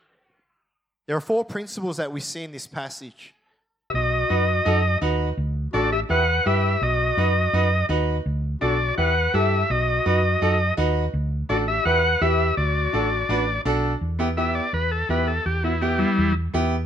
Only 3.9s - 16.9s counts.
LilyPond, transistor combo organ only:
\new Staff \with { instrumentName = "Transistor combo organ" } { \time 4/4 \key e \minor \tempo 4 = 167 dis''2. r4 | r4 d''8 e''8 fis''4 e''4 | dis''2. r4 | r4 d''4 fis''4 e''4 |
dis''2. r4 | r4 d''8 e''8 fis''4 e''4 | d''2. r4 | r4 e''8 d''8 b'8 a'8 b'8 a'8 |
g'8 e'8 g'8 <g e'>4 r4. | }